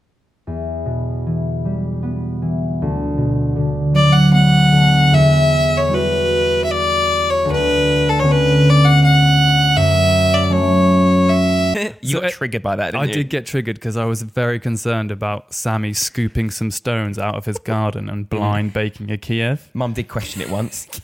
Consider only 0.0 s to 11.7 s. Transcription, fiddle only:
0, 0, Header, 1, 2, 480
1, 0, Start_track
1, 0, Tempo, 770218
1, 304, Time_signature, 3, 2, 24, 8
1, 2695, Tempo, 790514
1, 4135, Tempo, 760456
1, 7321, End_track
2, 0, Start_track
2, 0, Title_t, "Fiddle"
2, 0, Program_c, 0, 110
2, 2467, Note_on_c, 0, 74, 74
2, 2572, Note_on_c, 0, 78, 72
2, 2581, Note_off_c, 0, 74, 0
2, 2695, Note_off_c, 0, 78, 0
2, 2701, Note_on_c, 0, 78, 83
2, 3191, Note_on_c, 0, 76, 77
2, 3200, Note_off_c, 0, 78, 0
2, 3574, Note_on_c, 0, 73, 67
2, 3583, Note_off_c, 0, 76, 0
2, 3676, Note_on_c, 0, 71, 73
2, 3686, Note_off_c, 0, 73, 0
2, 4101, Note_off_c, 0, 71, 0
2, 4104, Note_on_c, 0, 76, 51
2, 4145, Note_on_c, 0, 74, 78
2, 4155, Note_off_c, 0, 76, 0
2, 4516, Note_on_c, 0, 73, 69
2, 4526, Note_off_c, 0, 74, 0
2, 4629, Note_off_c, 0, 73, 0
2, 4653, Note_on_c, 0, 71, 83
2, 5013, Note_on_c, 0, 69, 71
2, 5022, Note_off_c, 0, 71, 0
2, 5080, Note_on_c, 0, 73, 66
2, 5089, Note_off_c, 0, 69, 0
2, 5156, Note_on_c, 0, 71, 81
2, 5165, Note_off_c, 0, 73, 0
2, 5398, Note_on_c, 0, 74, 82
2, 5408, Note_off_c, 0, 71, 0
2, 5493, Note_on_c, 0, 78, 81
2, 5503, Note_off_c, 0, 74, 0
2, 5601, Note_off_c, 0, 78, 0
2, 5613, Note_on_c, 0, 78, 87
2, 6075, Note_on_c, 0, 76, 94
2, 6085, Note_off_c, 0, 78, 0
2, 6435, Note_on_c, 0, 74, 77
2, 6444, Note_off_c, 0, 76, 0
2, 6493, Note_off_c, 0, 74, 0
2, 6493, Note_on_c, 0, 74, 57
2, 6549, Note_on_c, 0, 73, 78
2, 6559, Note_off_c, 0, 74, 0
2, 7034, Note_on_c, 0, 76, 82
2, 7043, Note_off_c, 0, 73, 0
2, 7321, Note_off_c, 0, 76, 0
2, 7321, End_track
0, 0, End_of_file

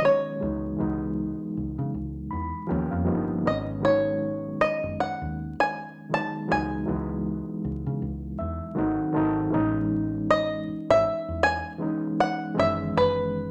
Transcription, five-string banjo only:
0, 0, Header, 1, 2, 480
1, 0, Start_track
1, 0, Key_signature, 4, "minor"
1, 0, Tempo, 759494
1, 257, Time_signature, 4, 2, 24, 8
1, 8537, End_track
2, 0, Start_track
2, 0, Title_t, "Five-string banjo"
2, 0, Program_c, 0, 105
2, 31, Note_on_c, 0, 73, 71
2, 1919, Note_off_c, 0, 73, 0
2, 2195, Note_on_c, 0, 75, 79
2, 2257, Note_off_c, 0, 75, 0
2, 2431, Note_on_c, 0, 73, 82
2, 2915, Note_on_c, 0, 75, 83
2, 2919, Note_off_c, 0, 73, 0
2, 3153, Note_off_c, 0, 75, 0
2, 3162, Note_on_c, 0, 78, 84
2, 3504, Note_off_c, 0, 78, 0
2, 3540, Note_on_c, 0, 80, 95
2, 3877, Note_off_c, 0, 80, 0
2, 3880, Note_on_c, 0, 81, 99
2, 4093, Note_off_c, 0, 81, 0
2, 4118, Note_on_c, 0, 80, 85
2, 5763, Note_off_c, 0, 80, 0
2, 6513, Note_on_c, 0, 75, 94
2, 6889, Note_off_c, 0, 75, 0
2, 6892, Note_on_c, 0, 76, 106
2, 7225, Note_on_c, 0, 80, 122
2, 7235, Note_off_c, 0, 76, 0
2, 7710, Note_off_c, 0, 80, 0
2, 7713, Note_on_c, 0, 78, 99
2, 7929, Note_off_c, 0, 78, 0
2, 7960, Note_on_c, 0, 76, 104
2, 8172, Note_off_c, 0, 76, 0
2, 8200, Note_on_c, 0, 71, 85
2, 8537, Note_off_c, 0, 71, 0
2, 8537, End_track
0, 0, End_of_file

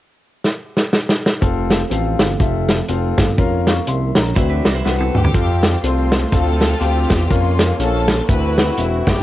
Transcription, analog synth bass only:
0, 0, Header, 1, 2, 480
1, 0, Start_track
1, 0, Key_signature, -1, "major"
1, 0, Tempo, 490196
1, 1391, Time_signature, 4, 2, 24, 8
1, 9034, End_track
2, 0, Start_track
2, 0, Title_t, "Analog synth bass"
2, 0, Program_c, 0, 38
2, 1391, Note_on_c, 0, 29, 100
2, 1799, Note_off_c, 0, 29, 0
2, 1865, Note_on_c, 0, 33, 95
2, 2108, Note_off_c, 0, 33, 0
2, 2145, Note_on_c, 0, 31, 80
2, 2317, Note_off_c, 0, 31, 0
2, 2349, Note_on_c, 0, 29, 94
2, 2758, Note_off_c, 0, 29, 0
2, 2828, Note_on_c, 0, 29, 90
2, 3069, Note_off_c, 0, 29, 0
2, 3117, Note_on_c, 0, 31, 83
2, 3313, Note_on_c, 0, 29, 93
2, 3328, Note_off_c, 0, 31, 0
2, 3720, Note_off_c, 0, 29, 0
2, 3794, Note_on_c, 0, 36, 91
2, 4033, Note_off_c, 0, 36, 0
2, 4077, Note_on_c, 0, 34, 87
2, 4243, Note_off_c, 0, 34, 0
2, 4275, Note_on_c, 0, 38, 106
2, 4513, Note_off_c, 0, 38, 0
2, 4553, Note_on_c, 0, 36, 89
2, 4722, Note_off_c, 0, 36, 0
2, 4754, Note_on_c, 0, 36, 86
2, 4993, Note_off_c, 0, 36, 0
2, 5040, Note_on_c, 0, 38, 72
2, 5205, Note_off_c, 0, 38, 0
2, 5234, Note_on_c, 0, 41, 97
2, 5641, Note_off_c, 0, 41, 0
2, 5712, Note_on_c, 0, 36, 92
2, 6120, Note_off_c, 0, 36, 0
2, 6189, Note_on_c, 0, 38, 105
2, 6599, Note_off_c, 0, 38, 0
2, 6666, Note_on_c, 0, 38, 92
2, 6909, Note_off_c, 0, 38, 0
2, 6958, Note_on_c, 0, 40, 96
2, 7125, Note_off_c, 0, 40, 0
2, 7156, Note_on_c, 0, 41, 102
2, 7563, Note_off_c, 0, 41, 0
2, 7628, Note_on_c, 0, 34, 101
2, 8039, Note_off_c, 0, 34, 0
2, 8119, Note_on_c, 0, 38, 101
2, 8525, Note_off_c, 0, 38, 0
2, 8595, Note_on_c, 0, 28, 92
2, 8834, Note_off_c, 0, 28, 0
2, 8884, Note_on_c, 0, 30, 81
2, 9034, Note_off_c, 0, 30, 0
2, 9034, End_track
0, 0, End_of_file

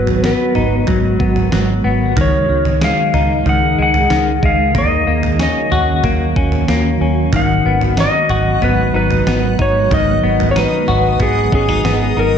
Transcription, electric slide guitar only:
0, 0, Header, 1, 2, 480
1, 0, Start_track
1, 0, Tempo, 645161
1, 1613, Time_signature, 4, 2, 24, 8
1, 9204, End_track
2, 0, Start_track
2, 0, Title_t, "Electric slide guitar"
2, 0, Program_c, 0, 29
2, 0, Note_on_c, 0, 71, 75
2, 180, Note_off_c, 0, 71, 0
2, 189, Note_on_c, 0, 71, 69
2, 631, Note_off_c, 0, 71, 0
2, 1644, Note_on_c, 0, 73, 80
2, 2079, Note_off_c, 0, 73, 0
2, 2116, Note_on_c, 0, 77, 82
2, 2595, Note_off_c, 0, 77, 0
2, 2598, Note_on_c, 0, 78, 90
2, 2809, Note_off_c, 0, 78, 0
2, 2846, Note_on_c, 0, 78, 83
2, 3311, Note_off_c, 0, 78, 0
2, 3314, Note_on_c, 0, 77, 79
2, 3551, Note_off_c, 0, 77, 0
2, 3559, Note_on_c, 0, 75, 79
2, 4029, Note_off_c, 0, 75, 0
2, 4038, Note_on_c, 0, 75, 62
2, 4476, Note_off_c, 0, 75, 0
2, 5476, Note_on_c, 0, 78, 86
2, 5954, Note_on_c, 0, 75, 83
2, 5959, Note_off_c, 0, 78, 0
2, 6430, Note_on_c, 0, 71, 81
2, 6438, Note_off_c, 0, 75, 0
2, 6659, Note_off_c, 0, 71, 0
2, 6668, Note_on_c, 0, 71, 81
2, 7155, Note_off_c, 0, 71, 0
2, 7155, Note_on_c, 0, 73, 81
2, 7391, Note_off_c, 0, 73, 0
2, 7394, Note_on_c, 0, 75, 80
2, 7818, Note_off_c, 0, 75, 0
2, 7821, Note_on_c, 0, 73, 59
2, 7863, Note_off_c, 0, 73, 0
2, 7876, Note_on_c, 0, 71, 81
2, 8350, Note_on_c, 0, 68, 74
2, 8359, Note_off_c, 0, 71, 0
2, 8584, Note_off_c, 0, 68, 0
2, 8593, Note_on_c, 0, 68, 76
2, 9072, Note_on_c, 0, 70, 73
2, 9077, Note_off_c, 0, 68, 0
2, 9204, Note_off_c, 0, 70, 0
2, 9204, End_track
0, 0, End_of_file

